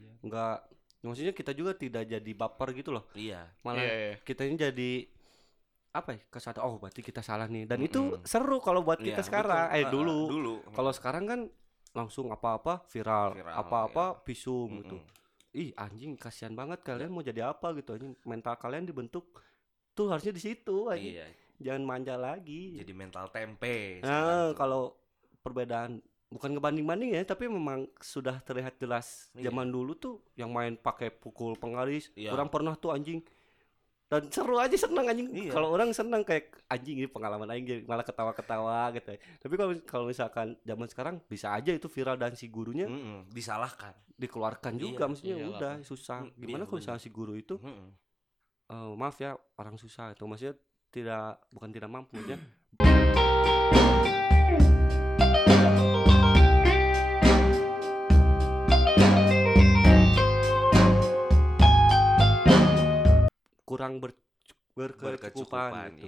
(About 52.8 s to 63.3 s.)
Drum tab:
HH |xxxxxxxxxxxx|xxxxxxxxxxxx|xxxxxxxxxxxx|
SD |---o-----o-o|---o-----o--|---o--o--o--|
BD |o----oo----o|o-----o----o|o----oo----o|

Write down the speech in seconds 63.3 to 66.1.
kurang ber, berkecukupan Berkecukupan, gitu.